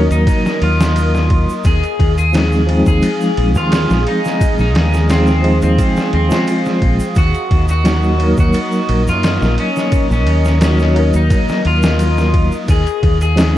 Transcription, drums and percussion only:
0.11 ride, shaker
0.27 kick, ride, shaker
0.46 snare, shaker
0.62 ride
0.81 snare, shaker
0.96 ride, shaker
1.15 snare, shaker
1.30 kick, ride
1.49 shaker
1.64 kick, ride, shaker
1.83 ride, shaker
1.99 kick, ride
2.18 ride, shaker
2.33 snare, ride, shaker
2.52 shaker
2.69 ride
2.86 kick, shaker
3.02 ride, shaker
3.21 shaker
3.37 ride
3.55 shaker
3.72 snare, ride, shaker
3.90 snare, shaker
4.07 ride
4.25 snare, shaker
4.41 kick, ride, shaker
4.58 shaker
4.75 snare, ride
4.94 snare, shaker
5.09 snare, ride, shaker
5.27 snare, shaker
5.44 ride
5.62 ride, shaker
5.78 kick, ride, shaker
5.96 snare, shaker
6.13 ride
6.31 snare, shaker
6.47 ride, shaker
6.66 snare, shaker
6.82 kick, ride
7.00 shaker
7.15 kick, ride, shaker
7.34 ride, shaker
7.51 kick, ride
7.68 ride, shaker
7.85 snare, ride, shaker
8.03 shaker
8.20 ride
8.37 kick, shaker
8.53 ride, shaker
8.72 shaker
8.89 ride
9.07 shaker
9.23 snare, ride, shaker
9.42 snare, shaker
9.58 ride
9.76 snare, shaker
9.92 kick, ride, shaker
10.11 shaker
10.27 ride
10.45 snare, shaker
10.61 snare, ride, shaker
10.79 snare, shaker
10.96 ride
11.13 ride, shaker
11.30 kick, ride, shaker
11.49 snare, shaker
11.65 ride
11.83 snare, shaker
11.99 ride, shaker
12.18 snare, shaker
12.34 kick, ride
12.52 shaker
12.68 kick, ride, shaker
12.87 ride, shaker
13.03 kick, ride
13.21 ride, shaker
13.37 snare, ride, shaker

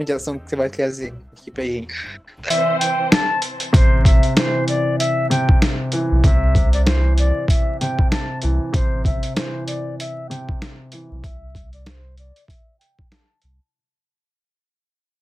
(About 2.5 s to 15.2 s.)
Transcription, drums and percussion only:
2.50 closed hi-hat
2.81 closed hi-hat
3.12 snare, closed hi-hat
3.42 closed hi-hat
3.60 closed hi-hat
3.74 kick, closed hi-hat
4.05 kick, closed hi-hat
4.23 closed hi-hat
4.37 snare, closed hi-hat
4.68 closed hi-hat
5.00 closed hi-hat
5.31 closed hi-hat
5.49 kick
5.62 snare, closed hi-hat
5.92 closed hi-hat
6.24 kick, closed hi-hat
6.55 kick, closed hi-hat
6.73 closed hi-hat
6.87 snare, closed hi-hat
7.18 closed hi-hat
7.48 kick, closed hi-hat
7.81 closed hi-hat
7.99 kick
8.12 snare, closed hi-hat
8.42 closed hi-hat
8.74 kick, closed hi-hat
9.05 kick, closed hi-hat
9.23 closed hi-hat
9.36 snare, closed hi-hat
9.68 closed hi-hat
10.00 closed hi-hat
10.31 closed hi-hat
10.49 kick
10.62 snare, closed hi-hat
10.92 closed hi-hat
11.24 kick, closed hi-hat
11.55 kick, closed hi-hat
11.73 closed hi-hat
11.86 snare, closed hi-hat
12.17 closed hi-hat
12.36 closed hi-hat
12.48 kick, closed hi-hat
12.81 closed hi-hat
12.99 kick
13.12 snare, closed hi-hat
13.42 closed hi-hat

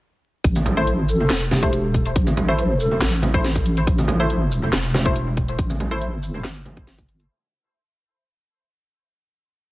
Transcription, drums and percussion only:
0.44 kick, closed hi-hat
0.56 high conga, shaker
0.66 closed hi-hat, low conga
0.87 closed hi-hat
1.09 shaker
1.20 high conga
1.30 snare, clap, closed hi-hat
1.51 snare, closed hi-hat, high conga, low conga
1.63 kick
1.73 closed hi-hat
1.94 kick, closed hi-hat
2.06 closed hi-hat
2.16 kick, closed hi-hat
2.27 high conga, shaker
2.37 closed hi-hat, low conga
2.59 closed hi-hat
2.80 shaker
2.91 high conga
3.02 snare, clap, closed hi-hat
3.22 closed hi-hat, high conga, low conga
3.34 kick
3.44 snare, closed hi-hat
3.55 kick, shaker
3.66 closed hi-hat
3.77 closed hi-hat
3.87 kick, closed hi-hat
3.98 high conga, shaker
4.08 closed hi-hat, low conga
4.30 closed hi-hat
4.52 shaker
4.62 high conga
4.73 snare, clap, closed hi-hat
4.94 snare, closed hi-hat, high conga, low conga
5.06 kick
5.16 closed hi-hat
5.37 kick, closed hi-hat
5.48 closed hi-hat
5.59 kick, closed hi-hat
5.70 high conga, shaker
5.80 closed hi-hat, low conga
6.02 closed hi-hat
6.23 shaker
6.34 high conga
6.44 snare, clap, closed hi-hat
6.65 closed hi-hat, high conga, low conga
6.77 kick
6.87 snare, closed hi-hat
6.98 kick, shaker
7.09 closed hi-hat
7.20 closed hi-hat

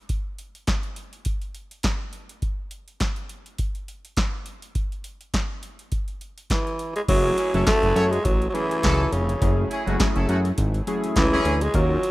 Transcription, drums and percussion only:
0.09 kick, closed hi-hat
0.38 closed hi-hat
0.55 closed hi-hat
0.67 kick, snare, clap, closed hi-hat
0.83 closed hi-hat
0.96 closed hi-hat
1.13 closed hi-hat
1.25 kick, closed hi-hat
1.42 closed hi-hat
1.55 closed hi-hat
1.71 closed hi-hat
1.83 kick, snare, clap, closed hi-hat
2.13 closed hi-hat
2.29 closed hi-hat
2.42 kick, closed hi-hat
2.71 closed hi-hat
2.88 closed hi-hat
3.00 kick, snare, clap, closed hi-hat
3.16 closed hi-hat
3.29 closed hi-hat
3.46 closed hi-hat
3.58 kick, closed hi-hat
3.75 closed hi-hat
3.88 closed hi-hat
4.05 closed hi-hat
4.17 kick, snare, clap, closed hi-hat
4.46 closed hi-hat
4.62 closed hi-hat
4.75 kick, closed hi-hat
4.92 closed hi-hat
5.04 closed hi-hat
5.21 closed hi-hat
5.34 kick, snare, clap, closed hi-hat
5.63 closed hi-hat
5.79 closed hi-hat
5.92 kick, closed hi-hat
6.08 closed hi-hat
6.21 closed hi-hat
6.38 closed hi-hat
6.50 kick, snare, clap, closed hi-hat
6.67 closed hi-hat
6.79 closed hi-hat
6.96 closed hi-hat
7.08 kick, closed hi-hat, crash
7.38 closed hi-hat
7.54 closed hi-hat
7.67 kick, snare, clap, closed hi-hat
7.83 closed hi-hat
7.96 closed hi-hat
8.13 closed hi-hat
8.25 kick, closed hi-hat
8.42 closed hi-hat
8.55 closed hi-hat
8.71 closed hi-hat
8.83 kick, snare, clap, closed hi-hat
9.12 closed hi-hat
9.29 closed hi-hat
9.42 kick, closed hi-hat
9.71 closed hi-hat
9.87 closed hi-hat
10.00 kick, snare, clap, closed hi-hat
10.16 closed hi-hat
10.29 closed hi-hat
10.45 closed hi-hat
10.58 kick, closed hi-hat
10.74 closed hi-hat
10.87 closed hi-hat
11.04 closed hi-hat
11.16 kick, snare, clap, closed hi-hat
11.45 closed hi-hat
11.61 closed hi-hat
11.74 kick, closed hi-hat
12.03 closed hi-hat

